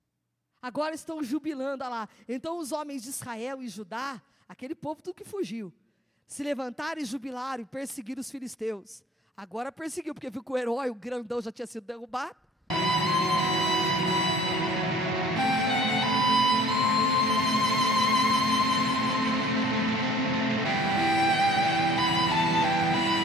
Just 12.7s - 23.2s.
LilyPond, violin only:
\new Staff \with { instrumentName = "Violin" } { \time 4/4 \key e \minor \tempo 4 = 91 b''8 c'''8 b''4 b''4 r4 | g''8 fis''8 b''4 c'''2~ | c'''2. r4 | g''2 b''8 a''8 g''8 b''8 | }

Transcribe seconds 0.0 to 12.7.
Agora estão jubilando, olha lá. Então os homens de Israel e Judá, aquele povo tudo que fugiu, se levantaram e jubilaram e perseguiram os filisteus. Agora perseguiu, porque viu que o herói, o grandão, já tinha sido derrubado.